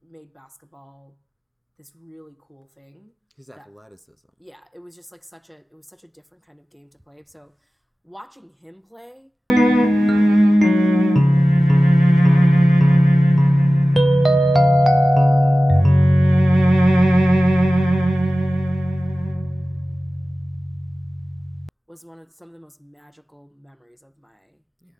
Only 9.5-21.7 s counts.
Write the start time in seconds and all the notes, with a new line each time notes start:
Already playing: G#3 B3 D#4
9.57 D#4
9.84 G#3
10.09 G#3
10.62 F#3 D#4
11.16 C#3 F3
11.70 C#3
12.25 C#3
12.81 C#3
13.38 C#3
13.96 C#3 B4
14.25 D#5
14.56 C#3 F5
14.86 F#5
15.17 C#3
15.70 F#2
15.78 F#3
15.85 C#3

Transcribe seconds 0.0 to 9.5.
made basketball this really cool thing. His That- athleticism. Yeah, it was just like such a it was such a different kind of game to play. So watching him play